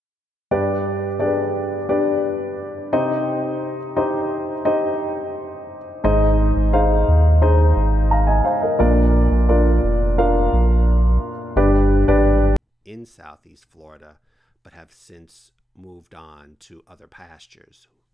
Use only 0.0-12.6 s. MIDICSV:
0, 0, Header, 1, 3, 480
1, 0, Start_track
1, 0, Tempo, 691244
1, 353, Time_signature, 4, 2, 24, 8
1, 8725, End_track
2, 0, Start_track
2, 0, Title_t, "Grand piano"
2, 0, Program_c, 0, 0
2, 356, Note_on_c, 0, 62, 56
2, 356, Note_on_c, 0, 71, 51
2, 357, Note_on_c, 0, 67, 56
2, 357, Note_on_c, 0, 74, 64
2, 358, Note_on_c, 0, 43, 50
2, 500, Control_c, 0, 64, 127
2, 744, Note_off_c, 0, 62, 0
2, 744, Note_off_c, 0, 67, 0
2, 744, Note_off_c, 0, 71, 0
2, 744, Note_off_c, 0, 74, 0
2, 828, Note_on_c, 0, 62, 54
2, 829, Note_on_c, 0, 68, 40
2, 831, Note_on_c, 0, 67, 52
2, 834, Note_on_c, 0, 74, 62
2, 876, Note_off_c, 0, 68, 0
2, 877, Note_on_c, 0, 71, 48
2, 1048, Note_off_c, 0, 43, 0
2, 1220, Note_off_c, 0, 62, 0
2, 1221, Note_off_c, 0, 67, 0
2, 1223, Note_off_c, 0, 74, 0
2, 1244, Note_off_c, 0, 71, 0
2, 1312, Note_on_c, 0, 62, 59
2, 1312, Note_on_c, 0, 67, 51
2, 1312, Note_on_c, 0, 71, 53
2, 1315, Note_on_c, 0, 74, 65
2, 2024, Note_off_c, 0, 67, 0
2, 2033, Note_off_c, 0, 62, 0
2, 2033, Note_off_c, 0, 71, 0
2, 2033, Note_on_c, 0, 63, 65
2, 2034, Note_off_c, 0, 74, 0
2, 2034, Note_on_c, 0, 67, 61
2, 2034, Note_on_c, 0, 72, 58
2, 2034, Note_on_c, 0, 75, 70
2, 2035, Note_on_c, 0, 48, 52
2, 2043, Control_c, 0, 64, 0
2, 2149, Control_c, 0, 64, 127
2, 2617, Note_off_c, 0, 63, 0
2, 2617, Note_off_c, 0, 67, 0
2, 2617, Note_off_c, 0, 72, 0
2, 2617, Note_off_c, 0, 75, 0
2, 2727, Note_off_c, 0, 48, 0
2, 2752, Note_on_c, 0, 67, 52
2, 2754, Note_on_c, 0, 63, 56
2, 2754, Note_on_c, 0, 75, 62
2, 2755, Note_on_c, 0, 72, 52
2, 3142, Note_off_c, 0, 67, 0
2, 3143, Note_off_c, 0, 63, 0
2, 3143, Note_off_c, 0, 72, 0
2, 3143, Note_off_c, 0, 75, 0
2, 3230, Note_on_c, 0, 63, 62
2, 3231, Note_on_c, 0, 75, 68
2, 3232, Note_on_c, 0, 67, 56
2, 3234, Note_on_c, 0, 72, 53
2, 4009, Note_off_c, 0, 63, 0
2, 4010, Note_off_c, 0, 75, 0
2, 4011, Note_off_c, 0, 67, 0
2, 4011, Note_off_c, 0, 72, 0
2, 4192, Note_on_c, 0, 44, 54
2, 4193, Note_on_c, 0, 68, 60
2, 4194, Note_on_c, 0, 63, 65
2, 4196, Note_on_c, 0, 72, 59
2, 4198, Note_on_c, 0, 75, 74
2, 4203, Control_c, 0, 64, 0
2, 4305, Control_c, 0, 64, 127
2, 4582, Note_off_c, 0, 63, 0
2, 4582, Note_off_c, 0, 68, 0
2, 4583, Note_off_c, 0, 72, 0
2, 4584, Note_off_c, 0, 75, 0
2, 4673, Note_on_c, 0, 68, 53
2, 4674, Note_on_c, 0, 72, 56
2, 4675, Note_on_c, 0, 63, 59
2, 4677, Note_on_c, 0, 77, 66
2, 4885, Note_off_c, 0, 44, 0
2, 5062, Note_off_c, 0, 68, 0
2, 5063, Note_off_c, 0, 63, 0
2, 5063, Note_off_c, 0, 72, 0
2, 5064, Note_off_c, 0, 77, 0
2, 5151, Note_on_c, 0, 63, 60
2, 5151, Note_on_c, 0, 68, 57
2, 5152, Note_on_c, 0, 72, 59
2, 5157, Note_on_c, 0, 75, 66
2, 5632, Note_off_c, 0, 72, 0
2, 5633, Note_on_c, 0, 82, 50
2, 5635, Note_off_c, 0, 75, 0
2, 5638, Note_on_c, 0, 77, 43
2, 5743, Note_on_c, 0, 80, 54
2, 5747, Note_off_c, 0, 82, 0
2, 5749, Note_on_c, 0, 75, 45
2, 5750, Note_off_c, 0, 77, 0
2, 5861, Note_off_c, 0, 80, 0
2, 5864, Note_off_c, 0, 75, 0
2, 5864, Note_on_c, 0, 77, 53
2, 5871, Note_on_c, 0, 72, 44
2, 5929, Note_off_c, 0, 63, 0
2, 5930, Note_off_c, 0, 68, 0
2, 5982, Note_off_c, 0, 77, 0
2, 5986, Note_off_c, 0, 72, 0
2, 5986, Note_on_c, 0, 75, 46
2, 5995, Note_on_c, 0, 70, 38
2, 6097, Note_off_c, 0, 70, 0
2, 6102, Note_on_c, 0, 62, 63
2, 6103, Note_on_c, 0, 65, 55
2, 6107, Note_on_c, 0, 46, 53
2, 6108, Note_on_c, 0, 70, 58
2, 6109, Note_on_c, 0, 74, 68
2, 6120, Control_c, 0, 64, 0
2, 6217, Note_off_c, 0, 75, 0
2, 6246, Control_c, 0, 64, 127
2, 6496, Note_off_c, 0, 62, 0
2, 6496, Note_off_c, 0, 65, 0
2, 6499, Note_off_c, 0, 70, 0
2, 6499, Note_off_c, 0, 74, 0
2, 6589, Note_on_c, 0, 62, 56
2, 6589, Note_on_c, 0, 70, 50
2, 6590, Note_on_c, 0, 65, 52
2, 6592, Note_on_c, 0, 74, 58
2, 6801, Note_off_c, 0, 46, 0
2, 6979, Note_off_c, 0, 62, 0
2, 6979, Note_off_c, 0, 70, 0
2, 6980, Note_off_c, 0, 65, 0
2, 6981, Note_off_c, 0, 74, 0
2, 7070, Note_on_c, 0, 62, 60
2, 7071, Note_on_c, 0, 65, 54
2, 7071, Note_on_c, 0, 70, 55
2, 7073, Note_on_c, 0, 77, 66
2, 7848, Note_off_c, 0, 62, 0
2, 7848, Note_off_c, 0, 65, 0
2, 7848, Note_off_c, 0, 70, 0
2, 7850, Note_off_c, 0, 77, 0
2, 8032, Note_on_c, 0, 43, 54
2, 8032, Note_on_c, 0, 62, 67
2, 8032, Note_on_c, 0, 67, 60
2, 8033, Note_on_c, 0, 74, 67
2, 8034, Note_on_c, 0, 71, 64
2, 8040, Control_c, 0, 64, 0
2, 8141, Control_c, 0, 64, 127
2, 8323, Note_off_c, 0, 62, 0
2, 8323, Note_off_c, 0, 67, 0
2, 8323, Note_off_c, 0, 74, 0
2, 8324, Note_off_c, 0, 71, 0
2, 8388, Note_on_c, 0, 71, 65
2, 8389, Note_on_c, 0, 62, 65
2, 8389, Note_on_c, 0, 67, 61
2, 8390, Note_on_c, 0, 74, 76
2, 8681, Note_off_c, 0, 62, 0
2, 8681, Note_off_c, 0, 67, 0
2, 8681, Note_off_c, 0, 71, 0
2, 8682, Note_off_c, 0, 74, 0
2, 8723, Note_off_c, 0, 43, 0
2, 8725, End_track
3, 0, Start_track
3, 0, Title_t, "Sub bass"
3, 0, Program_c, 1, 38
3, 4196, Note_on_c, 1, 32, 92
3, 4530, Note_off_c, 1, 32, 0
3, 4558, Note_on_c, 1, 32, 75
3, 4890, Note_off_c, 1, 32, 0
3, 4919, Note_on_c, 1, 39, 80
3, 5368, Note_off_c, 1, 39, 0
3, 5390, Note_on_c, 1, 32, 85
3, 5843, Note_off_c, 1, 32, 0
3, 6111, Note_on_c, 1, 34, 93
3, 6446, Note_off_c, 1, 34, 0
3, 6467, Note_on_c, 1, 34, 76
3, 6804, Note_off_c, 1, 34, 0
3, 6829, Note_on_c, 1, 29, 77
3, 7282, Note_off_c, 1, 29, 0
3, 7312, Note_on_c, 1, 34, 90
3, 7764, Note_off_c, 1, 34, 0
3, 8027, Note_on_c, 1, 31, 95
3, 8363, Note_off_c, 1, 31, 0
3, 8389, Note_on_c, 1, 32, 71
3, 8724, Note_off_c, 1, 32, 0
3, 8725, End_track
0, 0, End_of_file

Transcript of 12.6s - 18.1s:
in Southeast Florida but have since moved on to other pastures,